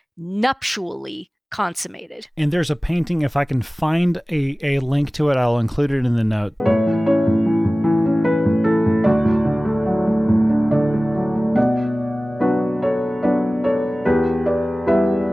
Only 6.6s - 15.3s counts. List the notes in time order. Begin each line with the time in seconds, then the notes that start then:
6.65 A2 E4 C#5
6.86 E3
7.06 C#4 E4 C#5
7.27 A2
7.46 E3
7.64 A2
7.84 E3
8.06 C#4
8.24 E3 B4
8.45 A2
8.64 E3 A4
8.86 A2
9.04 D2 F#4 D5
9.25 A2
9.45 D3
9.65 A3
9.85 F#3
10.07 A3
10.28 A2
10.50 D4
10.71 D3 A4 D5
10.94 A3
11.14 F#3
11.35 A3
11.55 B2 D5 F#5
12.40 F#3 B3 D4 F#4 B4
12.82 A4 C#5
13.23 F#3 B3 D4 B4 D5
13.64 A4 C#5
14.06 E2 G4 B4
14.46 B4 D5
14.86 G3 B3 E4 B4 E5